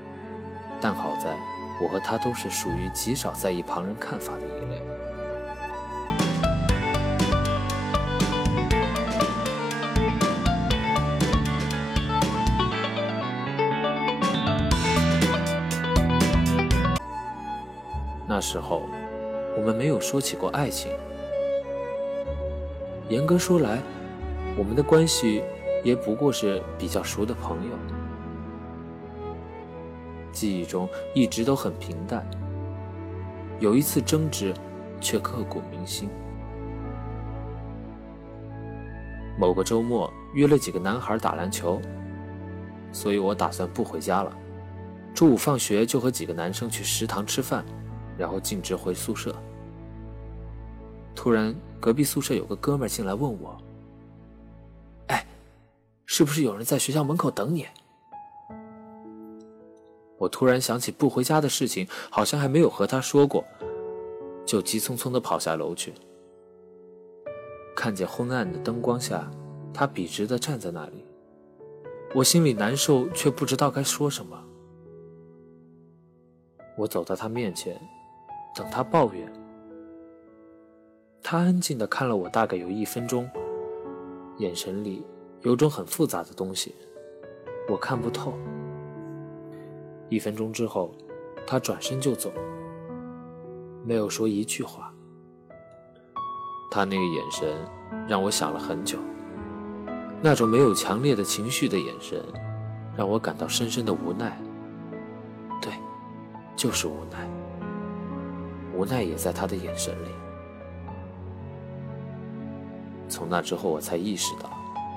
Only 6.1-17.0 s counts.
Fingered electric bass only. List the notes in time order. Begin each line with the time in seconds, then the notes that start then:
6.44 F#1
6.70 G1
6.94 G1
7.32 G1
7.95 G1
8.46 A1
8.71 A#1
9.96 A#1
10.46 A#1
10.71 D2
10.98 D2
11.34 D2
11.96 D2
12.47 B1
14.72 E2
14.96 E2
15.96 E2
16.34 E2
16.71 B1